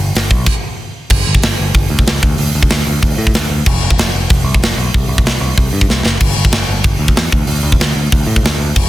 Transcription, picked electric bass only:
0.00 0.12 G1 loud
0.15 0.29 G1 medium
0.31 0.44 B1 medium
1.10 1.22 G1 loud
1.27 1.39 G1 medium
1.42 1.54 G1 medium
1.59 1.71 G1 loud
1.74 1.86 G1 loud
1.90 2.02 D2 loud
2.07 2.18 C#2 medium
2.23 2.35 D2 medium
2.39 2.50 D2 loud
2.55 2.67 D2 loud
2.72 2.83 D2 loud
2.87 2.98 D2 medium
3.03 3.14 D2 loud
3.18 3.30 A2 loud
3.34 3.45 D2 medium
3.50 3.62 D2 loud
3.66 3.78 F1 loud
3.82 3.93 F1 loud
3.98 4.09 F1 medium
4.13 4.25 F1 medium
4.30 4.42 F1 loud
4.44 4.56 C2 loud
4.60 4.72 F1 loud
4.77 4.89 B1 medium
4.94 5.06 C2 loud
5.08 5.20 C2 loud
5.24 5.36 C2 medium
5.40 5.52 C2 medium
5.57 5.69 C2 loud
5.73 5.85 G2 loud
5.89 6.00 C2 medium
6.05 6.16 F#1 medium
6.21 6.33 G1 medium
6.36 6.48 G1 medium
6.52 6.64 G1 medium
6.68 6.80 G1 loud
6.84 6.96 G1 loud
6.99 7.11 D2 loud
7.16 7.28 E2 medium
7.33 7.44 D2 medium
7.48 7.60 D2 medium
7.63 7.75 D2 loud
7.80 7.92 D2 loud
7.95 8.07 D2 medium
8.12 8.24 D2 loud
8.27 8.39 A2 loud
8.43 8.55 D2 loud
8.58 8.70 D2 medium
8.76 8.87 F1 medium

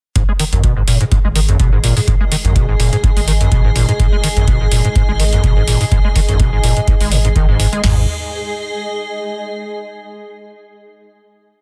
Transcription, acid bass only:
0.16 0.23 G#2 medium
0.29 0.32 G#3 medium
0.40 0.44 D#3 medium
0.53 0.62 F#2 medium
0.64 0.74 B2 medium
0.77 0.83 G#2 medium
0.88 0.98 A#2 medium
1.01 1.04 G#2 loud
1.12 1.19 G#2 medium
1.25 1.28 G#3 medium
1.35 1.40 D#3 medium
1.49 1.58 F#2 medium
1.60 1.70 B2 medium
1.73 1.79 G#2 medium
1.84 1.94 A#2 medium
1.97 2.00 G#2 loud
2.08 2.15 G#2 medium
2.21 2.24 G#3 medium
2.32 2.36 D#3 medium
2.45 2.54 F#2 medium
2.56 2.66 B2 medium
2.69 2.75 G#2 medium
2.80 2.90 A#2 medium
2.93 2.96 G#2 loud
3.04 3.11 G#2 medium
3.17 3.20 G#3 medium
3.28 3.32 D#3 medium
3.40 3.50 F#2 medium
3.52 3.62 B2 medium
3.65 3.71 G#2 medium
3.76 3.86 A#2 medium
3.89 3.92 G#2 loud
4.00 4.07 G#2 medium
4.13 4.16 G#3 medium
4.24 4.28 D#3 medium
4.37 4.46 F#2 medium
4.48 4.58 B2 medium
4.61 4.67 G#2 medium
4.72 4.82 A#2 medium
4.85 4.88 G#2 loud
4.96 5.03 G#2 medium
5.09 5.12 G#3 medium
5.20 5.24 D#3 medium
5.33 5.42 F#2 medium
5.44 5.54 B2 medium
5.57 5.63 G#2 medium
5.68 5.78 A#2 medium
5.81 5.84 G#2 loud
5.92 5.99 G#2 medium
6.05 6.08 G#3 medium
6.16 6.20 D#3 medium
6.29 6.38 F#2 medium
6.40 6.50 B2 medium
6.53 6.59 G#2 medium
6.64 6.74 A#2 medium
6.77 6.80 G#2 loud
6.88 6.95 G#2 medium
7.01 7.13 G#3 medium
7.12 7.19 F#2 medium
7.25 7.28 G#2 medium
7.36 7.46 D#3 medium
7.49 7.58 G#2 loud
7.60 7.67 G#2 loud
7.73 7.82 G#3 medium
7.84 8.06 G#2 medium

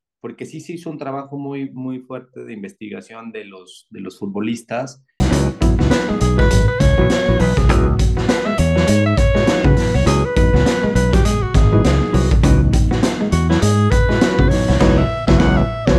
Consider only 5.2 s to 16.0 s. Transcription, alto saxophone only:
5.90 6.11 B4 medium
6.09 6.21 G#4 medium
6.21 6.38 G#4 medium
6.39 6.66 B4 medium
6.68 6.82 B4 loud
6.80 7.42 C#5 loud
7.41 7.59 B4 medium
7.58 7.87 G#4 medium
8.28 8.48 B4 medium
8.46 8.60 E5 loud
8.58 9.05 C#5 loud
9.06 9.19 E5 loud
9.17 9.67 C#5 loud
9.65 9.97 B4 medium
9.95 10.06 C#5 medium
10.07 10.26 G#4 medium
10.25 10.36 B4 medium
10.37 10.92 B4 loud
10.95 11.15 B4 medium
11.13 11.26 G4 medium
11.25 11.44 G#4 medium
11.42 11.57 F#4 medium
11.55 12.44 G#4 medium
13.32 13.49 F#4 medium
13.49 13.63 E4 medium
13.61 13.92 G#4 loud
13.90 14.50 B4 loud
14.49 14.78 C#5 medium
14.79 14.99 C#5 loud
14.98 15.26 E5 loud
15.27 15.40 E5 medium
15.39 15.58 F#5 loud
15.57 15.87 E5 medium
15.86 15.99 C#5 loud

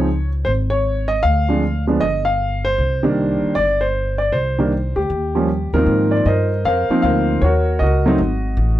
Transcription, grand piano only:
0.00 0.28 C#5 medium
0.45 0.51 C5 medium
0.70 1.11 C#5 medium
1.08 1.22 D#5 medium
1.23 1.83 F5 loud
1.49 1.61 F3 medium
1.49 1.62 G#3 soft
1.49 1.62 C4 soft
1.49 1.62 D4 medium
1.87 2.00 F3 medium
1.87 2.00 G#3 medium
1.87 2.00 B3 medium
1.87 2.01 D4 medium
2.00 2.24 D#5 medium
2.25 2.65 F5 medium
2.65 3.52 C5 loud
3.03 3.53 D#3 medium
3.03 3.53 G3 medium
3.03 3.53 A#3 medium
3.03 3.54 D4 medium
3.55 3.81 D5 loud
3.81 4.17 C5 medium
4.18 4.32 D5 medium
4.32 4.98 C5 medium
4.59 4.71 D#3 medium
4.59 4.71 G3 medium
4.59 4.71 A#3 medium
4.59 4.71 D4 medium
4.96 5.69 G4 medium
5.35 5.48 F3 medium
5.35 5.48 G3 medium
5.35 5.48 A#3 soft
5.35 5.48 C#4 medium
5.74 6.24 G#2 medium
5.74 6.24 D#3 soft
5.74 6.24 F3 soft
5.74 6.24 A#3 soft
5.74 6.24 C4 medium
5.74 6.48 D#4 medium
5.74 6.48 F4 medium
5.74 6.13 A#4 medium
6.11 6.25 D5 medium
6.26 6.66 A#4 medium
6.26 6.66 C5 medium
6.26 6.62 D#5 medium
6.65 7.04 A#4 medium
6.65 7.03 C5 medium
6.65 7.01 F5 medium
6.90 7.40 F3 medium
6.90 7.40 A#3 medium
6.90 7.40 C4 medium
6.90 7.40 D#4 medium
7.02 7.40 A#4 medium
7.02 7.40 C5 medium
7.02 7.43 F5 medium
7.42 7.81 F#4 medium
7.42 7.81 A#4 medium
7.42 7.82 C#5 medium
7.79 8.79 F#4 medium
7.79 8.18 A#4 medium
7.79 8.78 D#5 medium
8.06 8.18 F#3 medium
8.06 8.18 A3 medium
8.06 8.19 C4 medium
8.06 8.19 D#4 medium

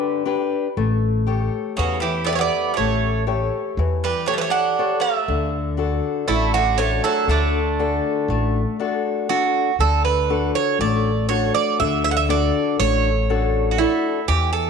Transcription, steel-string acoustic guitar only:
0.00 0.24 D3 medium
0.00 0.24 D4 soft
0.00 0.25 G4 soft
0.00 0.25 B4 medium
0.26 0.66 D4 soft
0.26 0.67 G4 soft
0.26 0.67 B4 soft
0.77 1.75 A3 medium
1.27 2.07 G4 soft
1.27 2.08 A4 soft
1.27 2.08 C#5 soft
1.78 2.75 E3 medium
2.28 3.08 G4 soft
2.28 3.08 A4 soft
2.28 3.09 E5 soft
2.79 3.76 A3 medium
3.27 4.08 G4 soft
3.27 4.08 A4 soft
3.27 4.08 C#5 medium
3.79 4.76 E3 medium
4.28 4.78 G4 soft
4.28 4.78 A4 soft
4.28 4.78 C#5 medium
4.79 5.19 G4 soft
4.79 5.19 A4 soft
4.79 5.19 C#5 medium
5.28 6.26 D3 medium
5.77 6.58 D4 soft
5.77 6.58 F#4 soft
5.77 6.59 A4 soft
6.27 7.25 A3 medium
6.78 7.58 D4 soft
6.78 7.58 F#4 soft
6.78 7.59 A4 medium
7.28 8.26 D3 medium
7.79 8.59 D4 medium
7.79 8.59 F#4 soft
7.79 8.60 A4 medium
8.30 9.26 A3 medium
8.79 9.29 D4 soft
8.79 9.29 F#4 soft
8.79 9.29 A4 medium
9.30 9.70 D4 medium
9.30 9.70 F#4 soft
9.30 9.70 A4 medium
9.80 10.76 D3 medium
10.30 11.09 D4 soft
10.30 11.09 F#4 soft
10.30 11.10 A4 medium
10.81 11.76 A3 medium
11.30 12.09 D4 soft
11.30 12.09 F#4 soft
11.30 12.10 A4 medium
11.80 12.76 D3 medium
12.29 13.08 D4 medium
12.29 13.09 F#4 soft
12.29 13.09 A4 medium
12.80 13.76 A3 medium
13.30 13.79 D4 soft
13.30 13.79 F#4 soft
13.30 13.79 A4 medium
13.80 14.19 D4 medium
13.80 14.19 F#4 soft
13.80 14.19 A4 medium
14.29 14.69 E3 medium

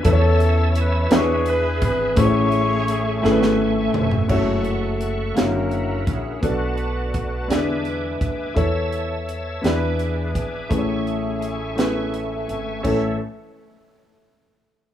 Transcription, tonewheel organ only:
0.00 1.09 E5 medium
0.04 1.10 C#5 medium
0.04 1.10 A5 medium
0.04 1.10 E6 medium
1.12 2.17 B4 medium
1.12 4.27 E5 medium
1.12 4.27 G#5 medium
2.18 4.28 A3 medium
2.18 4.29 C#6 medium
4.30 5.36 A4 medium
4.30 6.41 E5 medium
4.30 6.41 F#5 medium
4.30 5.36 C#6 medium
5.35 6.41 A#4 medium
6.43 8.55 B4 medium
6.43 7.49 F#5 medium
6.43 7.48 A5 medium
7.50 12.82 E5 medium
7.50 8.56 G#5 medium
7.50 8.56 D6 medium
8.57 9.63 C#5 medium
8.57 9.63 A5 medium
8.57 9.63 E6 medium
9.64 10.70 B4 medium
9.64 12.82 G#5 medium
9.64 10.70 D6 medium
10.69 12.82 A3 medium
10.69 12.82 C#6 medium
12.83 13.17 A3 medium
12.83 13.17 A4 medium
12.83 13.17 C#5 medium
12.83 13.17 E5 medium

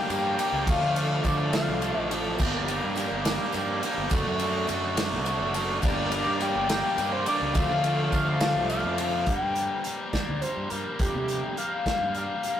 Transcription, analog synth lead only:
0.00 0.71 G5 loud
0.70 1.25 F5 loud
1.25 1.51 D5 medium
1.54 1.99 F5 medium
1.99 2.14 D#5 medium
5.85 6.43 D5 loud
6.42 7.14 G5 loud
7.12 7.26 C5 loud
7.28 7.57 D5 loud
7.55 8.12 F5 loud
8.13 8.66 F5 medium
8.69 9.29 F5 loud
9.27 9.85 G5 medium
10.13 10.43 D5 medium
10.41 10.72 C5 medium
10.70 10.99 A#4 medium
11.01 11.54 G4 loud
11.58 12.59 F5 loud

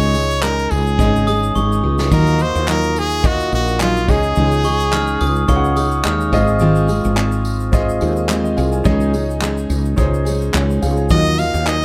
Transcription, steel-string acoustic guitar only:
0.00 0.15 C#3 medium
0.00 0.15 G#3 medium
0.00 0.15 C#4 medium
0.00 0.15 D#4 medium
0.00 0.13 G#4 medium
0.14 0.43 C#4 soft
0.14 0.43 D#4 soft
0.14 0.43 G#4 medium
0.43 0.99 G#3 medium
0.43 0.99 C#4 medium
0.43 1.00 D#4 medium
0.43 1.00 G#4 medium
0.99 1.27 G#2 medium
0.99 1.27 C#3 medium
0.99 1.28 G#3 medium
0.99 1.28 C#4 medium
0.99 1.27 D#4 medium
0.99 1.26 G#4 medium
1.27 1.54 G#3 soft
1.27 1.55 C#4 soft
1.27 1.56 D#4 soft
1.27 1.55 G#4 medium
1.55 1.83 G#3 medium
1.55 1.84 C#4 medium
1.55 1.83 D#4 medium
1.55 1.82 G#4 medium
1.83 2.12 G#3 soft
1.83 2.12 C#4 medium
1.83 2.11 D#4 medium
1.83 2.12 G#4 medium
2.11 2.40 D#3 medium
2.11 2.40 F#3 medium
2.11 2.40 D#4 medium
2.11 2.39 F4 medium
2.11 2.38 A#4 medium
2.41 2.67 D#4 soft
2.41 2.68 F4 soft
2.68 3.52 F#3 medium
2.68 3.54 D#4 medium
2.68 3.52 F4 medium
2.68 3.50 A#4 medium
3.51 3.79 D#4 soft
3.51 3.81 F4 soft
3.51 3.80 A#4 medium
3.80 4.08 F#3 medium
3.80 4.08 D#4 medium
3.80 4.08 F4 medium
3.80 4.07 A#4 medium
4.07 4.36 C#4 soft
4.07 4.36 D#4 soft
4.07 4.36 G#4 soft
4.36 4.65 C#3 medium
4.36 4.65 G#3 medium
4.36 4.65 C#4 medium
4.36 4.64 D#4 medium
4.36 4.63 G#4 loud
4.64 4.92 C#4 soft
4.64 4.92 D#4 medium
4.64 4.92 G#4 medium
4.92 6.03 G#3 medium
4.92 5.77 C#4 medium
4.92 5.77 D#4 medium
4.92 5.75 G#4 medium
5.75 6.03 C#4 soft
5.75 6.04 D#4 medium
5.75 6.04 G#4 medium
6.03 6.32 G#3 medium
6.03 6.33 C#4 medium
6.03 6.33 D#4 medium
6.03 6.31 G#4 medium
6.32 6.59 G#3 medium
6.32 6.60 C4 medium
6.32 6.60 F4 medium
6.32 6.60 G#4 medium
6.60 6.89 G#2 medium
6.60 6.89 D#3 medium
6.60 6.89 G#3 medium
6.60 6.89 C4 loud
6.60 6.87 F4 loud
6.60 6.87 G#4 loud
6.88 7.15 G#3 medium
6.88 7.16 C4 soft
6.88 7.17 F4 medium
6.88 7.17 G#4 medium
7.16 8.03 G#3 medium
7.16 8.01 C4 medium
7.16 8.00 F4 medium
7.16 8.00 G#4 medium
8.00 8.27 G#3 soft
8.00 8.29 C4 medium
8.00 8.29 F4 medium
8.00 8.29 G#4 medium
8.29 8.57 G#3 medium
8.29 8.57 C4 medium
8.29 8.56 F4 medium
8.29 8.55 G#4 medium
8.57 8.85 G#3 soft
8.57 8.86 C4 medium
8.57 8.86 F4 medium
8.57 8.85 G#4 medium
8.86 9.14 C#3 medium
8.86 9.14 G#3 loud
8.86 9.14 C#4 loud
8.86 9.13 D#4 loud
8.86 9.12 G#4 loud
9.13 9.41 C#4 medium
9.13 9.42 D#4 medium
9.13 9.42 G#4 medium
9.41 10.26 G#3 medium
9.41 10.26 C#4 medium
9.41 10.26 D#4 medium
9.41 10.24 G#4 medium
10.25 10.53 C#4 soft
10.25 10.54 D#4 soft
10.25 10.54 G#4 medium
10.53 10.82 G#3 medium
10.53 10.83 C#4 medium
10.53 10.82 D#4 medium
10.53 10.81 G#4 medium
10.82 11.11 C#4 soft
10.82 11.10 D#4 medium
10.82 11.11 G#4 medium
11.10 11.38 D#3 medium
11.10 11.39 F#3 medium
11.10 11.39 D#4 medium
11.10 11.38 F4 medium
11.10 11.36 A#4 medium
11.38 11.66 D#4 soft
11.38 11.67 F4 soft
11.38 11.66 A#4 medium
11.66 11.84 F#3 medium
11.66 11.84 D#4 medium
11.66 11.84 F4 medium
11.66 11.84 A#4 medium

